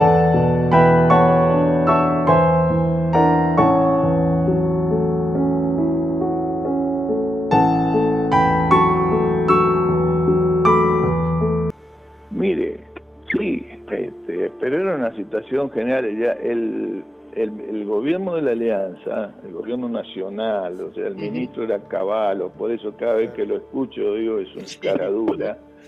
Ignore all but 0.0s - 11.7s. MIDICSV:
0, 0, Header, 1, 2, 480
1, 0, Start_track
1, 0, Key_signature, 3, "major"
1, 0, Tempo, 771208
1, 1428, Tempo, 870827
1, 2146, Time_signature, 9, 3, 24, 8
1, 4308, Tempo, 783290
1, 6228, Tempo, 751880
1, 6899, End_track
2, 0, Start_track
2, 0, Title_t, "Grand piano"
2, 0, Program_c, 0, 0
2, 0, Note_on_c, 0, 40, 52
2, 0, Note_on_c, 0, 69, 60
2, 0, Note_on_c, 0, 74, 58
2, 0, Note_on_c, 0, 78, 57
2, 0, Note_on_c, 0, 81, 80
2, 97, Control_c, 0, 64, 127
2, 212, Note_on_c, 0, 47, 42
2, 427, Note_off_c, 0, 69, 0
2, 427, Note_off_c, 0, 78, 0
2, 428, Note_off_c, 0, 74, 0
2, 445, Note_on_c, 0, 83, 77
2, 449, Note_off_c, 0, 81, 0
2, 452, Note_on_c, 0, 71, 59
2, 452, Note_on_c, 0, 79, 60
2, 454, Note_on_c, 0, 52, 42
2, 455, Note_on_c, 0, 76, 57
2, 593, Note_off_c, 0, 47, 0
2, 675, Note_off_c, 0, 71, 0
2, 676, Note_off_c, 0, 79, 0
2, 677, Note_off_c, 0, 76, 0
2, 684, Note_on_c, 0, 85, 81
2, 688, Note_on_c, 0, 81, 59
2, 689, Note_off_c, 0, 83, 0
2, 689, Note_on_c, 0, 73, 59
2, 690, Note_on_c, 0, 59, 42
2, 692, Note_on_c, 0, 78, 62
2, 838, Note_off_c, 0, 52, 0
2, 930, Note_on_c, 0, 62, 40
2, 1078, Note_off_c, 0, 59, 0
2, 1150, Note_off_c, 0, 73, 0
2, 1150, Note_off_c, 0, 81, 0
2, 1152, Note_off_c, 0, 78, 0
2, 1163, Note_off_c, 0, 85, 0
2, 1163, Note_on_c, 0, 88, 74
2, 1171, Note_on_c, 0, 76, 57
2, 1171, Note_on_c, 0, 81, 54
2, 1173, Note_on_c, 0, 85, 56
2, 1174, Note_on_c, 0, 66, 39
2, 1324, Note_off_c, 0, 62, 0
2, 1401, Note_off_c, 0, 40, 0
2, 1406, Note_off_c, 0, 76, 0
2, 1406, Note_off_c, 0, 81, 0
2, 1408, Note_off_c, 0, 85, 0
2, 1414, Note_on_c, 0, 84, 77
2, 1421, Note_off_c, 0, 88, 0
2, 1421, Note_on_c, 0, 80, 58
2, 1422, Note_on_c, 0, 76, 56
2, 1423, Note_on_c, 0, 72, 58
2, 1424, Note_on_c, 0, 40, 50
2, 1426, Note_off_c, 0, 66, 0
2, 1437, Control_c, 0, 64, 0
2, 1540, Control_c, 0, 64, 127
2, 1653, Note_on_c, 0, 52, 37
2, 1876, Note_off_c, 0, 80, 0
2, 1877, Note_off_c, 0, 72, 0
2, 1877, Note_off_c, 0, 76, 0
2, 1890, Note_on_c, 0, 82, 71
2, 1895, Note_off_c, 0, 84, 0
2, 1897, Note_on_c, 0, 74, 53
2, 1897, Note_on_c, 0, 78, 54
2, 1898, Note_on_c, 0, 62, 38
2, 1898, Note_on_c, 0, 70, 52
2, 1899, Note_on_c, 0, 64, 39
2, 2045, Note_off_c, 0, 52, 0
2, 2123, Note_off_c, 0, 40, 0
2, 2123, Note_off_c, 0, 62, 0
2, 2123, Note_off_c, 0, 64, 0
2, 2127, Note_off_c, 0, 70, 0
2, 2127, Note_off_c, 0, 74, 0
2, 2127, Note_off_c, 0, 78, 0
2, 2134, Note_on_c, 0, 85, 66
2, 2137, Note_on_c, 0, 73, 50
2, 2138, Note_on_c, 0, 78, 53
2, 2140, Note_off_c, 0, 82, 0
2, 2140, Note_on_c, 0, 33, 46
2, 2140, Note_on_c, 0, 81, 53
2, 2155, Control_c, 0, 64, 0
2, 2246, Control_c, 0, 64, 127
2, 2388, Note_on_c, 0, 40, 37
2, 2630, Note_on_c, 0, 54, 36
2, 2775, Note_off_c, 0, 40, 0
2, 2868, Note_on_c, 0, 57, 40
2, 3015, Note_off_c, 0, 54, 0
2, 3113, Note_on_c, 0, 61, 36
2, 3251, Note_off_c, 0, 57, 0
2, 3350, Note_on_c, 0, 64, 38
2, 3490, Note_off_c, 0, 61, 0
2, 3557, Note_off_c, 0, 73, 0
2, 3557, Note_off_c, 0, 78, 0
2, 3559, Note_off_c, 0, 81, 0
2, 3578, Note_off_c, 0, 85, 0
2, 3587, Note_on_c, 0, 66, 40
2, 3728, Note_off_c, 0, 64, 0
2, 3828, Note_on_c, 0, 61, 38
2, 3972, Note_off_c, 0, 66, 0
2, 4070, Note_on_c, 0, 57, 36
2, 4217, Note_off_c, 0, 61, 0
2, 4283, Note_off_c, 0, 33, 0
2, 4304, Note_on_c, 0, 81, 88
2, 4308, Note_off_c, 0, 57, 0
2, 4311, Note_on_c, 0, 33, 54
2, 4312, Note_on_c, 0, 78, 59
2, 4320, Control_c, 0, 64, 0
2, 4410, Control_c, 0, 64, 127
2, 4563, Note_on_c, 0, 57, 47
2, 4778, Note_off_c, 0, 78, 0
2, 4796, Note_on_c, 0, 83, 79
2, 4798, Note_off_c, 0, 81, 0
2, 4802, Note_on_c, 0, 79, 65
2, 4804, Note_on_c, 0, 40, 44
2, 4945, Note_off_c, 0, 57, 0
2, 5022, Note_off_c, 0, 79, 0
2, 5036, Note_off_c, 0, 83, 0
2, 5037, Note_on_c, 0, 85, 89
2, 5042, Note_on_c, 0, 54, 44
2, 5042, Note_on_c, 0, 81, 65
2, 5181, Note_off_c, 0, 40, 0
2, 5285, Note_on_c, 0, 57, 45
2, 5418, Note_off_c, 0, 54, 0
2, 5488, Note_off_c, 0, 81, 0
2, 5510, Note_off_c, 0, 85, 0
2, 5512, Note_on_c, 0, 88, 85
2, 5517, Note_on_c, 0, 54, 40
2, 5520, Note_on_c, 0, 85, 68
2, 5660, Note_off_c, 0, 57, 0
2, 5760, Note_on_c, 0, 40, 44
2, 5899, Note_off_c, 0, 54, 0
2, 5997, Note_on_c, 0, 54, 38
2, 6139, Note_off_c, 0, 40, 0
2, 6209, Note_off_c, 0, 85, 0
2, 6227, Note_on_c, 0, 86, 90
2, 6230, Note_off_c, 0, 88, 0
2, 6232, Note_on_c, 0, 57, 43
2, 6235, Note_on_c, 0, 83, 62
2, 6377, Note_off_c, 0, 54, 0
2, 6445, Note_off_c, 0, 33, 0
2, 6470, Note_off_c, 0, 57, 0
2, 6474, Note_on_c, 0, 40, 48
2, 6481, Control_c, 0, 64, 0
2, 6586, Control_c, 0, 64, 127
2, 6711, Note_on_c, 0, 57, 44
2, 6899, Note_off_c, 0, 40, 0
2, 6899, Note_off_c, 0, 57, 0
2, 6899, Note_off_c, 0, 83, 0
2, 6899, Note_off_c, 0, 86, 0
2, 6899, End_track
0, 0, End_of_file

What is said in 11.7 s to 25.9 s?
Mire, Sí, este, pero era una situación general. Ya el, el, gobierno de la Alianza, el gobierno nacional, o sea, el ministro era Caballo, por eso cada vez que lo escucho digo es una cara dura.